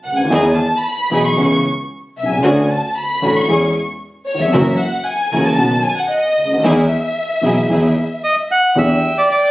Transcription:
0.04 D2 F#5
0.12 C#2
0.18 D2 G#5
0.25 D#2
0.30 E2 E3 B3 D#4 E4 G#4
0.54 A5
0.81 B5
1.10 B1 B2 E3 B3 D#4 E4 G#4
1.22 C#6
1.37 C#2 C#3 E3 B3 C#4 E4 G#4 B4
2.17 C2 E5
2.23 B1
2.29 C2 G#5
2.37 C#2
2.43 D2 D3 A3 C#4 D4 F#4
2.71 A5
2.98 B5
3.22 A1 A2 D3 A3 C#4 D4 F#4
3.36 C#6
3.48 E2 E3 G#3 C#4 E4 G#4
4.26 C#5
4.35 D#2
4.39 E2 E5
4.48 F2
4.52 F#1 F#2 E3 F#3 A#3 C#4 E4 F#4 A#4
4.79 F#5
5.06 G#5
5.32 C#2 C#3 E3 A#3 C#4 E4 F#4 A#4
5.45 A5
5.58 B1 B2 D#3 B3 C#4 D#4 F#4 B4
5.84 G#5
5.97 F#5
6.10 D#5
6.37 D2
6.45 C#2
6.53 D2
6.59 D#2 E5
6.64 E2 E3 B3 D#4 E4 G#4
7.41 B1 B2 E3 B3 D#4 E4 G#4
7.69 E2 E3 B3 D#4 E4 G#4
8.24 D#5
8.52 F#5
8.75 E2 E3 B3 D4 G4 E5 G5
9.18 D5
9.31 D5

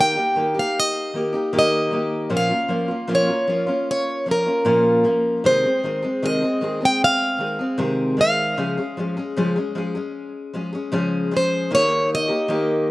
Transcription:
Already playing: D#3 A#3 D#4
0.00 G4 G5
0.16 A#3 D#4 G4
0.36 D#3 A#3 D#4 G4
0.54 A#3 D#4 G4
0.59 F5
0.79 D#5
1.14 D#3 A#3 D#4 G4
1.33 A#3 D#4 G4
1.53 D#3 A#3 D#4 G4
1.59 D#5
1.91 D#3 A#3 D#4 G4
2.30 A#2 F3 A#3 C#4 F4
2.37 F5
2.49 A#3 C#4 F4
2.68 F3 A#3 C#4 F4
2.88 A#3 C#4 F4
3.07 A#2 F3 A#3 C#4 F4
3.15 C#5
3.27 A#3 C#4 F4
3.47 F3 A#3 C#4 F4
3.67 A#3 C#4 F4
3.91 C#5
4.26 F3 A#3 C#4 F4
4.31 A#4
4.46 A#3 C#4 F4
4.65 A#2 F3 A#3 C#4 F4
5.04 F3 A#3 C#4 F4
5.44 C3 D#3 G#3 C4 G#4 C5
5.64 G#3 C4 G#4
5.84 D#3 G#3 C4 G#4
6.02 G#3 C4 G#4
6.22 C3 D#3 G#3 C4 G#4 D#5
6.42 G#3 C4 G#4
6.61 D#3 G#3 C4 G#4
6.81 G#3 C4 G#4
6.85 G5
7.04 F5
7.39 D#3 G#3 C4 G#4
7.59 G#3 C4 G#4
7.78 C3 D#3 G#3 C4 G#4
8.17 D#3 G#3 C4 G#4
8.21 F5
8.57 C#3 F3 G#3 C#4 G#4
8.77 G#3 C#4 G#4
8.97 F3 G#3 C#4 G#4
9.17 G#3 C#4 G#4
9.37 C#3 F3 G#3 C#4 G#4
9.56 G#3 C#4 G#4
9.75 F3 G#3 C#4 G#4
9.95 G#3 C#4 G#4
10.53 F3 G#3 C#4 G#4
10.73 G#3 C#4 G#4
10.92 C#3 F3 G#3 C#4 G#4
11.31 F3 G#3 C#4 G#4
11.37 C5
11.71 D#3 A#3 D#4 G4
11.75 C#5
12.15 D#5
12.28 A#3 D#4 G4
12.48 D#3 A#3 D#4 G4

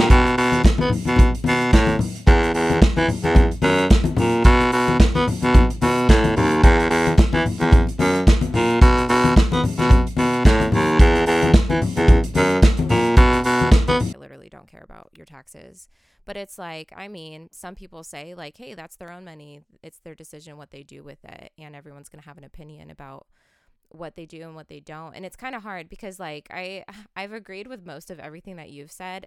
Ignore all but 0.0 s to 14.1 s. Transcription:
0.10 B2, kick, closed hi-hat, muted conga
0.25 closed hi-hat, muted conga
0.38 B2, open hi-hat
0.52 closed hi-hat, high conga
0.64 B3, kick, snare, closed hi-hat, muted conga
0.78 B3, closed hi-hat, high conga
0.90 open hi-hat, low conga
1.05 B2, closed hi-hat, high conga
1.16 kick, closed hi-hat, muted conga, low conga
1.35 closed hi-hat
1.44 B2, open hi-hat, high conga
1.61 closed hi-hat
1.71 A2, kick, snare, closed hi-hat, muted conga
1.87 closed hi-hat, muted conga, high conga
1.99 open hi-hat, low conga
2.15 closed hi-hat
2.27 E2, kick, closed hi-hat, muted conga
2.43 closed hi-hat
2.54 E2, open hi-hat
2.70 closed hi-hat, high conga
2.82 E3, kick, snare, closed hi-hat, muted conga
2.97 E3, closed hi-hat, high conga
3.08 open hi-hat, low conga
3.24 E2, closed hi-hat, high conga
3.35 kick, closed hi-hat, muted conga, low conga
3.51 closed hi-hat
3.62 F#2, open hi-hat, high conga
3.78 closed hi-hat
3.90 kick, snare, closed hi-hat
4.04 closed hi-hat, muted conga, high conga
4.17 A#2, open hi-hat, low conga
4.32 closed hi-hat
4.44 B2, kick, closed hi-hat
4.60 closed hi-hat, muted conga
4.72 B2, open hi-hat
4.87 closed hi-hat, high conga
5.00 B3, kick, snare, closed hi-hat
5.15 B3, closed hi-hat, muted conga, high conga
5.28 open hi-hat, low conga
5.42 B2, closed hi-hat, high conga
5.54 kick, closed hi-hat, muted conga, low conga
5.70 closed hi-hat, muted conga
5.81 B2, open hi-hat, high conga
5.97 closed hi-hat
6.09 A2, kick, snare, closed hi-hat
6.24 closed hi-hat, muted conga, high conga
6.36 D#2, open hi-hat, low conga
6.51 closed hi-hat
6.63 E2, kick, closed hi-hat
6.80 closed hi-hat
6.90 E2, open hi-hat
7.06 closed hi-hat, high conga
7.18 E3, kick, snare, closed hi-hat, muted conga
7.33 E3, closed hi-hat, muted conga, high conga
7.46 open hi-hat, low conga
7.60 E2, closed hi-hat, high conga
7.72 kick, closed hi-hat, muted conga, low conga
7.87 closed hi-hat, muted conga
7.99 F#2, open hi-hat, high conga
8.15 closed hi-hat
8.27 kick, snare, closed hi-hat
8.41 closed hi-hat, muted conga, high conga
8.54 A#2, open hi-hat, low conga
8.70 closed hi-hat
8.82 B2, kick, closed hi-hat
8.97 closed hi-hat, muted conga
9.09 B2, open hi-hat
9.24 closed hi-hat, high conga
9.36 B3, kick, snare, closed hi-hat, muted conga
9.52 B3, closed hi-hat, high conga
9.64 open hi-hat, low conga
9.79 B2, snare, closed hi-hat, high conga
9.90 kick, closed hi-hat, muted conga, low conga
10.07 closed hi-hat
10.17 B2, open hi-hat, high conga
10.33 closed hi-hat
10.44 A2, kick, snare, closed hi-hat, muted conga
10.60 closed hi-hat, high conga
10.72 D#2, open hi-hat, low conga
10.88 closed hi-hat
10.99 E2, kick, closed hi-hat, muted conga
11.15 closed hi-hat, muted conga
11.26 E2, open hi-hat
11.42 closed hi-hat, high conga
11.54 E3, kick, snare, closed hi-hat, muted conga
11.70 E3, closed hi-hat, high conga
11.82 open hi-hat, low conga
11.97 E2, closed hi-hat, high conga
12.08 kick, closed hi-hat, low conga
12.24 closed hi-hat, muted conga
12.35 F#2, open hi-hat, high conga
12.50 closed hi-hat
12.62 kick, snare, closed hi-hat, muted conga
12.77 closed hi-hat, high conga
12.89 A#2, open hi-hat, low conga
13.04 closed hi-hat
13.16 B2, kick, closed hi-hat, muted conga
13.33 closed hi-hat, muted conga
13.44 B2, open hi-hat
13.60 closed hi-hat, high conga
13.72 B3, kick, snare, closed hi-hat
13.87 B3, closed hi-hat, high conga
14.00 open hi-hat, low conga

